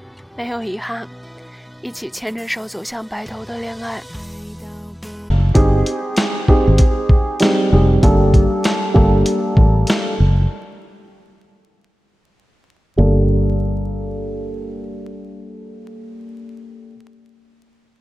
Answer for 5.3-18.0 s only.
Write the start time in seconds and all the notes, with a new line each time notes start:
Already playing: F#1
5.54 G1 C4 D#4 G4 G#4, kick, closed hi-hat
5.86 closed hi-hat
6.16 snare, closed hi-hat
6.48 C4 D#4 G4 G#4, kick
6.67 G#1
6.78 kick, closed hi-hat
7.09 kick
7.40 G3 C4 D#4 G#4, snare, closed hi-hat
7.72 F1 G3 C4 D#4 G#4
8.03 G1 G3 A#3 D4 A4, kick, closed hi-hat
8.34 kick, closed hi-hat
8.64 snare, closed hi-hat
8.94 G1 G3 A#3 D4 A4, kick
9.26 closed hi-hat
9.57 A1, kick
9.87 snare, closed hi-hat
10.20 F#1
12.97 G1 G3 A#3 D4 A4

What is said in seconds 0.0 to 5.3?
没有遗憾，一起牵着手走向白头的恋爱。